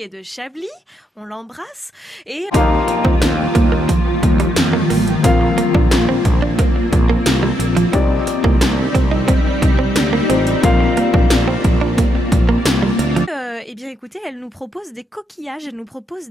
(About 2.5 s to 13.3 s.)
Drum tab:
HH |x-x-x-x-x-xxx-ox|x-x-x-x-x-x-x-xx|x-x-x-x-x-x-x-xx|x-x-x-x-x-x-x-xx|
TB |----x-------x---|----x-------x---|----x-------x---|----x-------x---|
SD |----o-------o---|----o-------o---|----o-------o---|----o-------o---|
BD |o--o--o-o-o-----|o--o--o-o-o-----|o--o--o-o-o-----|o--o--o-o-o-----|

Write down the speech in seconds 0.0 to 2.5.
et de Chablis. On l'embrasse. Et